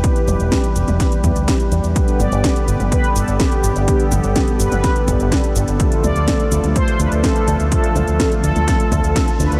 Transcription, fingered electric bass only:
\new Staff \with { instrumentName = "Fingered electric bass" } { \clef bass \time 4/4 \key g \mixolydian \tempo 4 = 125 r8 e,,16 e,,16 r8 e,,16 e,,16 r8 e,16 d,16 r8 e,16 e,16 | r8 g,,16 g,,16 r8 g,,16 g,,16 r8 g,,16 g,,16 r8 g,,16 g,,16 | r8 g,,16 g,,16 r8 g,,16 g,,16 r8 g,,16 g,,16 r8 g,,16 g,,16 | r8 d,16 d,16 r8 d,16 d,16 r8 d,16 d,16 r8 d,16 d,16 |
r8 d,16 d,16 r8 d,16 d,16 r8 d,16 d,16 r8 d,16 d,16 | }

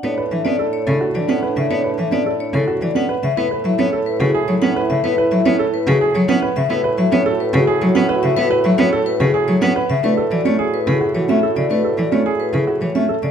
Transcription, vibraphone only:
\new Staff \with { instrumentName = "Vibraphone" } { \time 3/4 \key fis \minor \tempo 4 = 108 cis''16 r16 e''16 d''16 r16 cis''16 a'16 r16 d''16 fis''16 r16 e''16 | cis''16 r16 e''16 d''16 r16 cis''16 a'16 r16 d''16 fis''16 r16 e''16 | b'16 r16 e''16 cis''16 r16 b'16 gis'16 r16 cis''16 fis''16 r16 e''16 | b'16 r16 e''16 cis''16 r16 b'16 gis'16 r16 cis''16 fis''16 r16 e''16 |
b'16 r16 e''16 cis''16 r16 b'16 gis'16 r16 cis''16 fis''16 r16 e''16 | b'16 r16 e''16 cis''16 r16 b'16 gis'16 r16 cis''16 fis''16 r16 e''16 | b'16 r16 d''16 cis''16 r16 b'16 gis'16 r16 cis''16 e''16 r16 d''16 | b'16 r16 d''16 cis''16 r16 b'16 gis'16 r16 cis''16 e''16 r16 d''16 | }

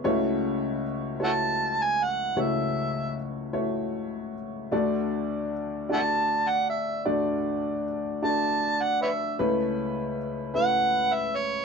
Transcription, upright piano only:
<<
  \new Staff \with { instrumentName = "Upright piano" } { \time 6/8 \key fis \minor \tempo 4. = 51 <a e' fis' cis''>4 r8 <a e' fis' cis''>4 r8 | <a e' fis' cis''>4 r8 <a e' fis' cis''>4 r8 | <a d' fis' d''>4 r8 <a d' fis' d''>4 r8 | <a d' fis' d''>4 r8 <a d' fis' d''>4 r8 |
<a cis' e' b'>4 r8 <a cis' e' b'>4 r8 | }
  \new Staff \with { instrumentName = "Upright piano" } { \clef bass \time 6/8 \key fis \minor <cis, cis>2. | <cis, cis>2. | <d, d>2. | <d, d>2. |
<cis, cis>2. | }
>>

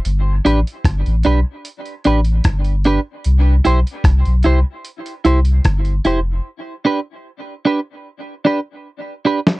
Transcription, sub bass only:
\new Staff \with { instrumentName = "Sub bass" } { \clef bass \time 4/4 \key g \mixolydian \tempo 4 = 75 g,,8 a,,16 r16 g,,16 a,,16 b,,16 r8. a,,8 g,,8. r16 | c,8 b,,16 r16 c,16 b,,16 c,16 r8. c,8 g,,8 f,,8 | r1 | }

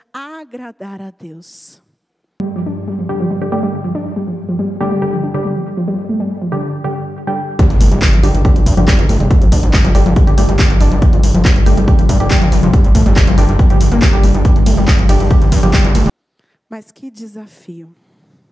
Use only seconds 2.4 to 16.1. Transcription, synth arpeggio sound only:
\new Staff \with { instrumentName = "Synth arpeggio sound" } { \clef bass \time 4/4 \key c \dorian \tempo 4 = 140 r16 f16 d'16 r16 g16 f16 r16 f16 g16 r16 a16 g16 r16 f16 d'16 r16 | g16 f16 r16 f16 g16 r16 a16 g16 r16 f16 d'16 r16 g16 f16 r16 f16 | g16 r16 a16 g16 r16 f16 d'16 r2 r16 | g16 r16 a16 g16 r16 f16 d'16 r16 g16 f16 r16 f16 g16 r16 a16 g16 |
r16 f16 d'16 r16 g16 f16 r16 f16 g16 r16 a16 g16 r16 f16 d'16 r16 | g16 f16 r16 f16 g16 r16 a16 g16 r16 f16 d'16 r16 g16 f16 r16 f16 | g16 r16 a16 g16 r16 f16 d'16 r16 g16 f16 r16 bes16 g'16 r16 g16 d'16 | g16 r16 a16 g16 r16 f16 d'16 r16 g16 f16 r16 f16 g16 r16 a16 g16 | }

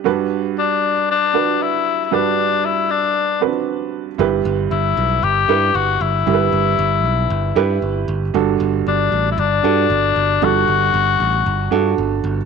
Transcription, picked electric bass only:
\new Staff \with { instrumentName = "Picked electric bass" } { \clef bass \time 4/4 \key e \minor \tempo 4 = 116 r1 | r1 | g,,8 g,,8 g,,8 b,,8 g,,8 g,8 g,,8 g,,8 | g,,8 g,,8 g,,8 b,,8 g,,8 g,8 g,,8 g,,8 |
g,,8 g,,8 g,,8 a,,8 g,,8 g,8 g,,8 g,,8 | g,,8 g,,8 g,,8 a,,8 g,,8 g,8 g,,8 g,,8 | }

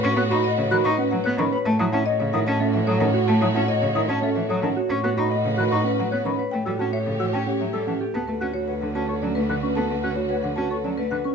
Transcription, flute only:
\new Staff \with { instrumentName = "Flute" } { \time 3/4 \key a \lydian \tempo 4 = 111 r16 fis'''16 cis'''16 dis''16 r16 fis'''16 cis'''16 fis''16 r16 fis'''16 cis'''16 b''16 | r16 dis'''16 a''16 dis''16 r16 dis'''16 a''16 e''16 r16 dis'''16 a''16 r16 | r16 dis'''16 a''16 dis''16 r16 dis'''16 a''16 e''16 r16 dis'''16 a''16 r16 | r16 fis'''16 cis'''16 dis''16 r16 fis'''16 cis'''16 fis''16 r16 fis'''16 cis'''16 r16 |
r16 e'''16 a''16 e''16 r16 e'''16 a''16 fis''16 r16 e'''16 a''16 r16 | \key d \major r8 fis'''16 r16 fis''16 r8 cis'''16 a''16 r16 fis'''16 cis'''16 | r8 fis'''16 r16 fis''16 r8 cis'''16 a''16 r16 fis'''16 cis'''16 | }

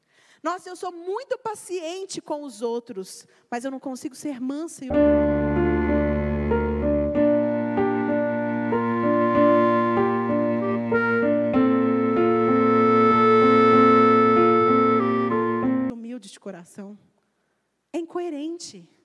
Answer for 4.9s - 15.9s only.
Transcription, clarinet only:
\new Staff \with { instrumentName = "Clarinet" } { \time 7/8 \key g \minor \tempo 4 = 95 d'2. r8 | d'2~ d'8 f'4~ | f'2 g'8 bes'8 r8 | a'2.~ a'8~ |
a'2 g'8 f'8 r8 | }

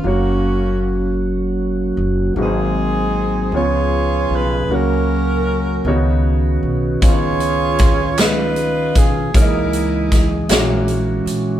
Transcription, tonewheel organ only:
<<
  \new Staff \with { instrumentName = "Tonewheel organ" } { \time 6/8 \key fis \major \tempo 4. = 52 << { fis'2. | gis'4. gis'4. | ais'4. fis'4. | eis'2. |
gis'4. fis'4. | } \\ { cis'2. | bis4. cis'4.~ | cis'2.~ | cis'2. |
dis''4. cis'4. | } >> }
  \new Staff \with { instrumentName = "Tonewheel organ" } { \clef bass \time 6/8 \key fis \major << { ais2.~ | ais4. b4. | ais4. b4.~ | b2. |
gis2. | } \\ { fis2. | fis4. eis4. | fis4. dis4.~ | dis2. |
e2. | } >> }
>>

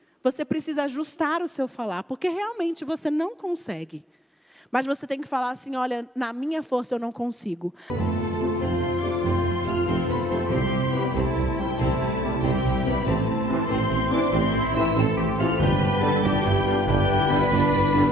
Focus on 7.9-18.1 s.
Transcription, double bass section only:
\new Staff \with { instrumentName = "Double bass section" } { \clef bass \time 12/8 \key c \major \tempo 4. = 94 f,8 r4 f,8 f,8 r8 f,8 f,8 f,8 f,8 f,8 f,8 | c,8 r4 c,8 c,8 r8 c,8 c,8 c,8 c,8 c,8 c,8 | a,,8 r4 a,,8 a,,8 r8 a,,8 a,,8 a,,8 a,,8 a,,8 a,,8 | g,,8 r4 g,,8 g,,8 r8 g,,8 g,,8 g,,8 g,,8 g,,8 g,,8 | }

